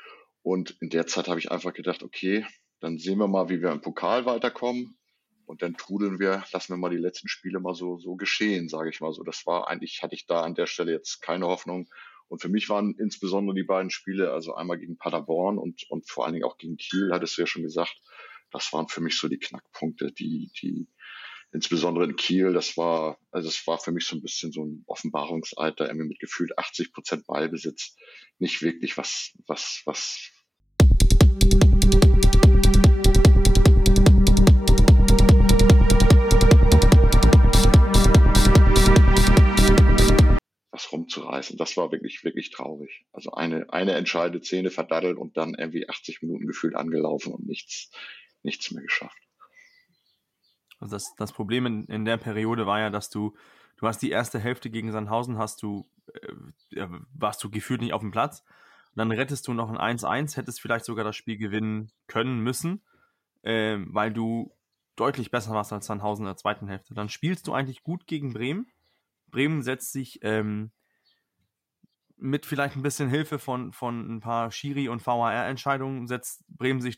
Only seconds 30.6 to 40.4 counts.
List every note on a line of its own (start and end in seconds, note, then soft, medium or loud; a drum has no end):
30.80 40.39 G3 medium
30.80 40.39 A#3 medium
30.80 34.08 G4 medium
30.80 kick loud
30.80 closed hi-hat medium
30.90 30.96 D#1 medium
31.00 31.06 D#1 medium
31.00 closed hi-hat medium
31.10 31.16 D#1 medium
31.10 closed hi-hat medium
31.15 40.39 D#4 medium
31.15 40.39 D#5 medium
31.21 kick loud
31.21 closed hi-hat medium
31.41 31.47 D#1 medium
31.41 closed hi-hat medium
31.51 31.57 D#1 medium
31.51 closed hi-hat medium
31.61 kick loud
31.61 closed hi-hat medium
31.72 31.78 D#1 medium
31.82 31.88 D#1 medium
31.82 closed hi-hat loud
31.92 31.98 D#1 medium
31.92 closed hi-hat medium
32.02 kick loud
32.02 closed hi-hat medium
32.09 32.18 D#1 medium
32.09 38.64 A#5 medium
32.23 32.29 D#1 medium
32.23 closed hi-hat loud
32.33 32.39 D#1 medium
32.33 closed hi-hat medium
32.43 kick loud
32.43 closed hi-hat medium
32.53 32.59 D#1 medium
32.63 32.70 D#1 medium
32.63 closed hi-hat medium
32.74 32.80 D#1 medium
32.74 closed hi-hat medium
32.84 kick loud
32.84 closed hi-hat medium
33.04 33.10 D#1 medium
33.04 closed hi-hat medium
33.14 33.21 D#1 medium
33.14 closed hi-hat medium
33.25 kick loud
33.25 closed hi-hat medium
33.35 33.41 D#1 medium
33.45 33.51 D#1 medium
33.45 closed hi-hat medium
33.55 33.61 D#1 medium
33.55 closed hi-hat medium
33.66 kick loud
33.66 closed hi-hat medium
33.76 33.82 D#1 medium
33.86 33.92 D#1 medium
33.86 closed hi-hat loud
33.96 34.02 D#1 medium
33.96 closed hi-hat medium
34.06 37.35 A#4 medium
34.06 kick loud
34.06 closed hi-hat medium
34.17 34.23 D#1 medium
34.27 34.33 D#1 loud
34.27 closed hi-hat medium
34.37 34.43 D#1 medium
34.37 closed hi-hat medium
34.47 kick loud
34.47 closed hi-hat medium
34.68 34.74 D#1 loud
34.68 closed hi-hat medium
34.78 34.84 D#1 medium
34.78 closed hi-hat medium
34.88 kick loud
34.88 closed hi-hat medium
34.98 35.04 D#1 medium
35.08 35.14 D#1 medium
35.08 closed hi-hat medium
35.19 35.25 D#1 medium
35.19 closed hi-hat medium
35.29 kick loud
35.29 closed hi-hat medium
35.39 35.45 D#1 medium
35.49 35.55 D#1 loud
35.49 closed hi-hat medium
35.59 35.65 D#1 medium
35.59 closed hi-hat medium
35.70 kick loud
35.70 closed hi-hat medium
35.80 35.86 D#1 medium
35.90 35.96 D#1 loud
35.90 closed hi-hat medium
36.00 36.06 D#1 medium
36.00 closed hi-hat medium
36.10 kick loud
36.10 closed hi-hat medium
36.31 36.37 D#1 medium
36.31 closed hi-hat medium
36.41 36.47 D#1 medium
36.41 closed hi-hat medium
36.51 kick loud
36.51 closed hi-hat medium
36.61 36.68 D#1 medium
36.72 36.78 D#2 medium
36.72 closed hi-hat medium
36.82 36.88 D#1 medium
36.82 closed hi-hat medium
36.92 kick loud
36.92 closed hi-hat medium
37.02 37.08 D#1 medium
37.12 37.19 D#1 medium
37.12 closed hi-hat medium
37.23 37.29 A#1 medium
37.23 closed hi-hat medium
37.33 40.39 G4 medium
37.33 kick loud
37.33 closed hi-hat medium
37.43 37.49 D#1 medium
37.53 37.59 D#1 medium
37.53 open hi-hat loud
37.64 37.70 D#1 medium
37.64 closed hi-hat medium
37.74 kick loud
37.74 closed hi-hat medium
37.94 38.00 D#1 medium
37.94 open hi-hat loud
38.04 38.10 D#1 medium
38.04 closed hi-hat medium
38.14 kick loud
38.14 closed hi-hat medium
38.25 38.31 D#1 medium
38.35 38.41 D#1 medium
38.35 open hi-hat loud
38.45 38.51 D#1 medium
38.45 closed hi-hat medium
38.55 kick loud
38.55 closed hi-hat medium
38.62 38.72 D#1 medium
38.62 40.39 D#6 medium
38.76 38.82 D#1 medium
38.76 open hi-hat loud
38.86 38.92 D#1 medium
38.86 closed hi-hat medium
38.96 kick loud
38.96 closed hi-hat medium
39.06 39.12 D#1 medium
39.17 39.23 D#1 loud
39.17 open hi-hat loud
39.27 39.33 D#1 medium
39.27 closed hi-hat medium
39.37 kick loud
39.37 closed hi-hat medium
39.57 39.63 D#1 loud
39.57 open hi-hat loud
39.68 39.74 D#1 medium
39.68 closed hi-hat medium
39.78 kick loud
39.78 closed hi-hat medium
39.88 39.94 D#1 medium
39.98 40.04 D#1 medium
39.98 open hi-hat loud
40.08 40.14 D#1 medium
40.08 closed hi-hat medium
40.19 kick loud
40.19 closed hi-hat medium
40.29 40.35 D#1 medium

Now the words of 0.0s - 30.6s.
Und in der Zeit habe ich einfach gedacht, okay, dann sehen wir mal, wie wir im Pokal weiterkommen. Und dann trudeln wir, lassen wir mal die letzten Spiele mal so, so geschehen, sage ich mal so. Das war eigentlich, hatte ich da an der Stelle jetzt keine Hoffnung. Und für mich waren insbesondere die beiden Spiele, also einmal gegen Paderborn und, und vor allen Dingen auch gegen Kiel, hattest du ja schon gesagt, das waren für mich so die Knackpunkte, die, die, insbesondere in Kiel, das war, also es war für mich so ein bisschen so ein Offenbarungseid, da irgendwie mit gefühlt 80 Prozent Ballbesitz nicht wirklich was, was, was,